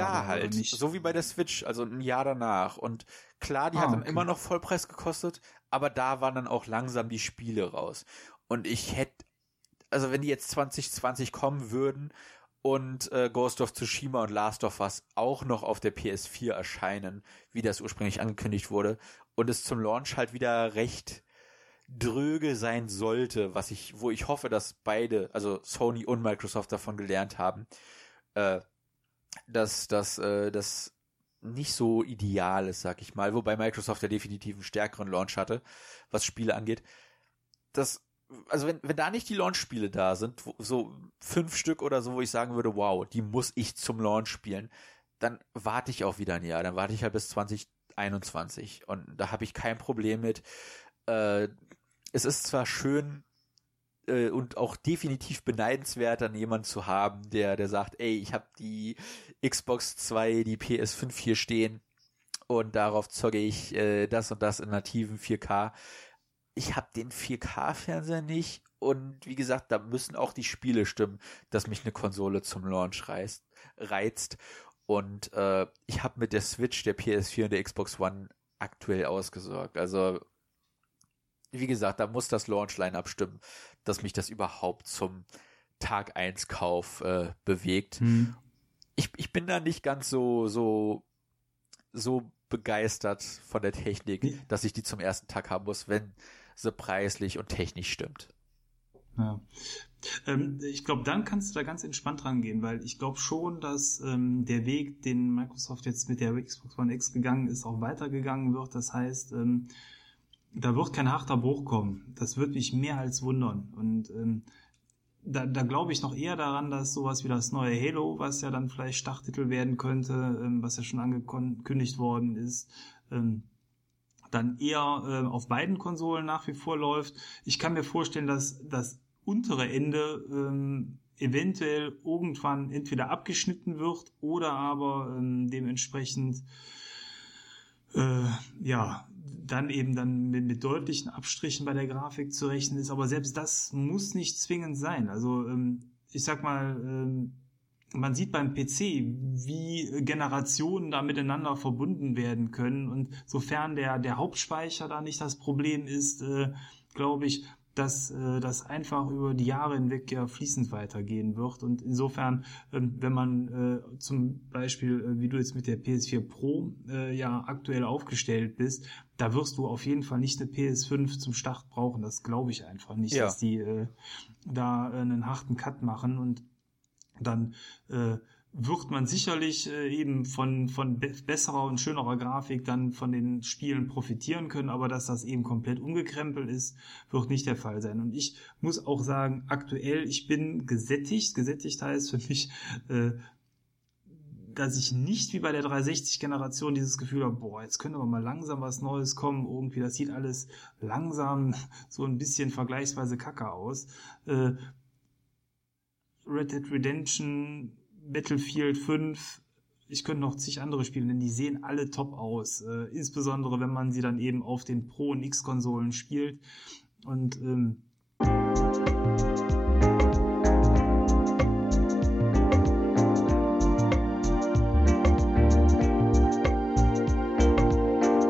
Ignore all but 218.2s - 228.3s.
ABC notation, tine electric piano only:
X:1
M:4/4
L:1/16
Q:"Swing 16ths" 1/4=95
K:Fdor
V:1 name="Tine electric piano"
[A,CEG]8- [A,CEG]2 [A,CEA]4 [A,CEF]2 | [A,CDF]8- [A,CDF]2 [A,CDG]4 [A,CDF]2 | [G,B,DF]8- [G,B,DF]2 [G,B,DF]3 [G,B,DF]3 | [B,DFG]8- [B,DFG]2 [B,DFB]4 [B,DFG]2 |]